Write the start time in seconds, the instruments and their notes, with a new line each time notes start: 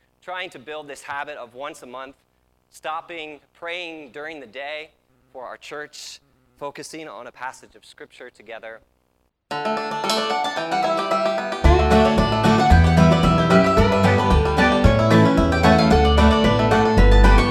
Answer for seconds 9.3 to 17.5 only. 9.51 five-string banjo D3
9.65 five-string banjo A3
9.77 five-string banjo D4
9.91 five-string banjo D4
10.04 five-string banjo G3, mandolin A4
10.09 five-string banjo A3
10.17 five-string banjo D4, mandolin D5
10.30 five-string banjo D4, mandolin F#5
10.44 five-string banjo D4, mandolin A5
10.56 five-string banjo E3, mandolin G5
10.71 five-string banjo G3, mandolin F#5
10.83 five-string banjo E4, mandolin E5
10.97 five-string banjo G4, mandolin D5
11.11 five-string banjo G3, mandolin E5
11.26 five-string banjo G4
11.38 five-string banjo B3
11.52 five-string banjo G4
11.64 upright bass D2, steel-string acoustic guitar D3, five-string banjo D4, resonator guitar played with a steel bar F#4
11.79 five-string banjo A3
11.90 steel-string acoustic guitar D3 A3 D4 F#4, mandolin A3 F#4 D5 E5 F#5, five-string banjo D4
12.05 five-string banjo D4, mandolin C#5
12.17 upright bass A1, steel-string acoustic guitar A2, five-string banjo D4, mandolin D5
12.32 five-string banjo A3, resonator guitar played with a steel bar E4
12.43 steel-string acoustic guitar D3 A3 D4 F#4, mandolin A3 F#4 D5 F#5, five-string banjo D4
12.58 five-string banjo D4, steel-string acoustic guitar D4 F#4, mandolin F#5
12.70 upright bass E2, steel-string acoustic guitar E2, five-string banjo B3, resonator guitar played with a steel bar E4, mandolin G5
12.84 five-string banjo G4, mandolin F#5
12.97 steel-string acoustic guitar E3 G3 B3 F#4, mandolin G3 E4 B4 E5, five-string banjo E4
13.11 five-string banjo B3, steel-string acoustic guitar B3 F#4, mandolin D5
13.23 upright bass B1, steel-string acoustic guitar E2, five-string banjo G3, mandolin E5
13.38 five-string banjo E4, mandolin G4
13.50 steel-string acoustic guitar F#2, five-string banjo G3, mandolin G3 E4 B4 E5, resonator guitar played with a steel bar G4
13.64 five-string banjo G4, mandolin E5
13.77 upright bass G2, steel-string acoustic guitar G2, five-string banjo D4, resonator guitar played with a steel bar B4, mandolin D5
13.92 five-string banjo G3, mandolin E5
14.03 steel-string acoustic guitar D3 G3 B3 G4, five-string banjo B3, mandolin B3 G4 C#5 D5 A5
14.18 steel-string acoustic guitar B3 G4, five-string banjo D4, mandolin B4
14.30 upright bass D2, steel-string acoustic guitar D3, five-string banjo G4
14.37 resonator guitar played with a steel bar A4
14.45 five-string banjo G3
14.57 steel-string acoustic guitar D3 G3 B3 G4, mandolin B3 G4 D5 A5, five-string banjo D4, resonator guitar played with a steel bar D5
14.72 five-string banjo G4
14.84 steel-string acoustic guitar A2, upright bass A2, five-string banjo C#4, resonator guitar played with a steel bar C#5
14.99 five-string banjo E4
15.10 steel-string acoustic guitar E3 A3 C#4 E4, mandolin A3 E4 C#5 A5, five-string banjo G4, resonator guitar played with a steel bar B4
15.25 five-string banjo C#4, steel-string acoustic guitar C#4 E4
15.37 steel-string acoustic guitar E2, upright bass E2, five-string banjo E4
15.52 five-string banjo G4, mandolin G5
15.63 steel-string acoustic guitar E3 A3 C#4 E4, mandolin A3 E4 C#5 F#5 A5, five-string banjo E4
15.78 five-string banjo A3, mandolin F5
15.90 upright bass D2, steel-string acoustic guitar D3, five-string banjo D4, resonator guitar played with a steel bar A4, mandolin F#5
16.05 mandolin D5
16.17 steel-string acoustic guitar D3 A3 D4 F#4, mandolin A3 F#4 B4 D5 F#5, five-string banjo D4, resonator guitar played with a steel bar D5
16.31 five-string banjo D4, mandolin D5
16.44 upright bass A1, steel-string acoustic guitar B2, five-string banjo D4, resonator guitar played with a steel bar B4
16.59 five-string banjo A3
16.71 steel-string acoustic guitar A2, mandolin A3 F#4 D5 F#5, five-string banjo D4, resonator guitar played with a steel bar A4
16.85 five-string banjo D4
16.97 upright bass G1, steel-string acoustic guitar G2, five-string banjo D3, resonator guitar played with a steel bar B4
17.11 five-string banjo B3, mandolin A5
17.23 steel-string acoustic guitar D3 G3 B3 G4, mandolin B3 G4 D5 G5 B5, five-string banjo D4
17.37 steel-string acoustic guitar B3 G4, five-string banjo G4, mandolin C#6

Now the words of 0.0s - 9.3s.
trying to build this habit of once a month, stopping, praying during the day for our church, focusing on a passage of Scripture together,